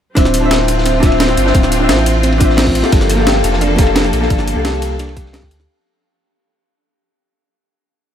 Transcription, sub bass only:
0.17 1.36 D1 loud
1.37 1.53 G1 loud
1.55 1.91 D1 loud
1.89 2.83 A1 medium
2.92 3.43 G1 loud
3.44 4.12 F1 loud
4.13 4.29 A#1 medium
4.30 4.55 G1 loud
4.56 5.44 C2 medium
5.42 5.67 D2 loud

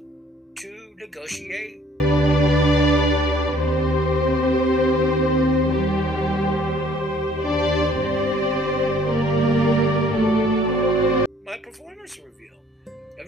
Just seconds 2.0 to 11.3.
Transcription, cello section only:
2.00 3.57 D4 medium
3.57 5.71 C4 medium
5.75 6.87 G3 medium
7.43 7.95 D4 medium
7.99 8.99 C4 medium
9.00 9.07 C4 soft
9.08 10.16 A#3 medium
10.17 10.70 A3 medium
10.70 11.26 C4 medium

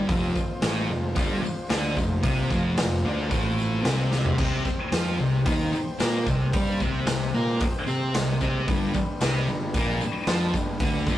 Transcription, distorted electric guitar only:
0.08 0.34 F2 loud
0.08 0.35 F3 loud
0.35 muted distorted electric guitar stroke medium
0.62 0.88 A2 medium
0.62 0.89 A3 loud
0.89 1.10 F2 medium
1.15 1.42 G2 medium
1.15 1.42 G3 medium
1.42 muted distorted electric guitar stroke medium
1.69 1.96 D3 medium
1.69 1.96 D4 loud
1.96 2.18 F2 medium
2.23 2.49 C3 loud
2.23 2.50 C4 loud
2.50 2.76 F2 medium
2.50 2.77 F3 loud
2.77 2.99 F2 medium
3.04 3.29 D3 medium
3.04 3.30 D4 loud
3.29 3.83 A2 medium
3.29 3.84 A3 loud
3.83 4.37 C3 medium
3.83 4.38 C4 loud
4.38 4.64 C3 loud
4.38 4.65 C4 loud
4.65 muted distorted electric guitar stroke medium
4.92 5.18 F3 medium
4.92 5.19 F4 loud
5.20 5.41 C3 medium
5.46 5.72 D#3 medium
5.46 5.72 D#4 loud
5.73 muted distorted electric guitar stroke medium
5.99 6.25 A#3 medium
5.99 6.26 A#4 loud
6.26 6.48 C3 medium
6.53 6.79 G3 loud
6.53 6.79 G4 loud
6.80 7.05 C3 medium
6.80 7.07 C4 medium
7.06 7.28 C3 medium
7.34 7.60 A#3 medium
7.34 7.60 A#4 loud
7.61 muted distorted electric guitar stroke medium
7.86 8.13 C4 medium
7.86 8.13 C5 loud
8.15 8.36 C3 medium
8.41 8.67 C3 medium
8.41 8.67 C4 loud
8.68 8.93 G2 loud
8.68 8.94 G3 loud
8.95 muted distorted electric guitar stroke medium
9.21 9.47 C3 medium
9.21 9.47 C4 loud
9.48 9.69 G2 medium
9.75 10.00 A#2 medium
9.75 10.01 A#3 loud
10.03 muted distorted electric guitar stroke medium
10.27 10.53 F3 loud
10.27 10.53 F4 loud
10.54 10.75 G2 medium
10.81 11.06 D3 loud
10.81 11.07 D4 loud
11.07 11.18 G2 medium
11.07 11.18 G3 loud

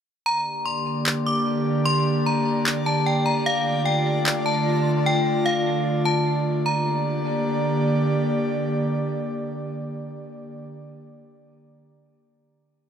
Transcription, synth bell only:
0.26 0.64 A#5 medium
0.65 1.22 C6 medium
1.26 1.83 D6 medium
1.85 2.23 C6 loud
2.26 2.83 A#5 medium
2.86 3.05 A5 medium
3.06 3.25 G5 medium
3.26 3.45 A#5 medium
3.46 3.84 F5 loud
3.85 4.42 G5 medium
4.46 5.02 A5 medium
5.06 5.44 G5 medium
5.46 6.02 F5 medium
6.05 6.25 A5 medium
6.66 7.82 A#5 medium

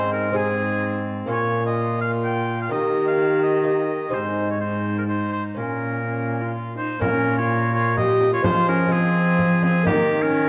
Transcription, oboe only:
0.00 0.11 C5 medium
0.12 0.38 A#4 medium
0.36 1.07 G#4 medium
1.30 1.63 C#5 medium
1.66 2.00 D#5 medium
2.01 2.11 F5 medium
2.25 2.59 G5 medium
2.62 2.71 F5 medium
2.71 3.06 D#5 medium
3.08 3.42 F5 medium
3.43 3.66 D#5 medium
3.66 4.15 D#5 medium
4.14 4.49 C5 medium
4.50 4.60 C#5 medium
4.61 4.96 C5 medium
4.98 5.03 A#4 medium
5.08 5.31 C5 medium
5.32 5.43 C5 medium
5.57 6.51 A#4 medium
6.78 7.00 C5 medium
7.02 7.37 A#4 medium
7.38 7.72 C#5 medium
7.73 7.96 C#5 medium
7.97 8.32 D#5 medium
8.33 8.43 C#5 medium
8.44 8.67 C5 medium
8.68 8.93 A#4 medium
8.92 9.63 G#4 medium
9.63 9.86 G#4 medium
9.86 10.24 G4 medium
10.22 10.49 A#4 medium

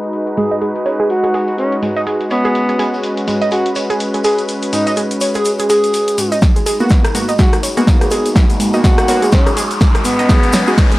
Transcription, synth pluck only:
0.37 0.46 G#3 medium
0.51 0.56 D#5 loud
0.62 0.71 G#4 medium
0.86 0.95 C#5 medium
1.00 1.04 G#4 loud
1.24 1.28 G#4 medium
1.34 1.38 G#4 loud
1.83 1.92 G#3 medium
1.96 2.01 D#5 loud
2.07 2.16 G#4 medium
2.31 2.40 C#5 medium
2.45 2.49 G#4 loud
2.69 2.73 G#4 medium
2.79 2.83 G#4 loud
3.28 3.37 G#3 medium
3.42 3.46 D#5 loud
3.52 3.61 G#4 medium
3.76 3.85 C#5 medium
3.90 3.94 G#4 loud
4.14 4.19 G#4 medium
4.24 4.28 G#4 loud
4.73 4.82 G#3 medium
4.87 4.91 D#5 loud
4.97 5.06 G#4 medium
5.21 5.30 C#5 medium
5.35 5.40 G#4 loud
5.59 5.64 G#4 medium
5.70 5.73 G#4 loud
6.18 6.27 G#3 medium
6.32 6.36 D#5 loud
6.56 6.61 G#4 medium
6.66 6.70 G#4 loud
7.15 7.24 G#3 medium
7.29 7.33 D#5 loud
7.39 7.48 G#4 medium
7.63 7.72 C#5 medium
7.77 7.81 G#4 loud
8.01 8.06 G#4 medium
8.11 8.15 G#4 loud
8.60 8.69 G#3 medium
8.74 8.78 D#5 loud
8.84 8.93 G#4 medium
9.08 9.17 C#5 medium
9.22 9.27 G#4 loud
9.46 9.51 G#4 medium
9.57 9.60 G#4 loud
10.05 10.14 G#3 medium
10.19 10.23 D#5 loud
10.29 10.38 G#4 medium
10.53 10.63 C#5 medium
10.67 10.72 G#4 loud
10.92 10.96 G#4 medium

